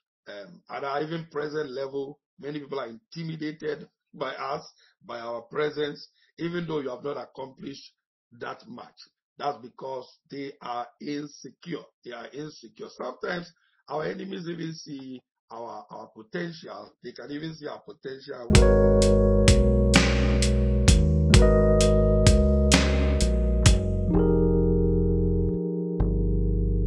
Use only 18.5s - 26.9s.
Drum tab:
HH |xxxxxx|xxxxxx|------|
SD |---o--|---o--|------|
BD |o-o--o|o-o--o|------|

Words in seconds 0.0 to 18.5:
um, at our even present level, many people are intimidated by us, by our presence, even though you have not accomplished that much. That's because they are insecure. They are insecure. Sometimes our enemies even see our, our potential. They can even see our potential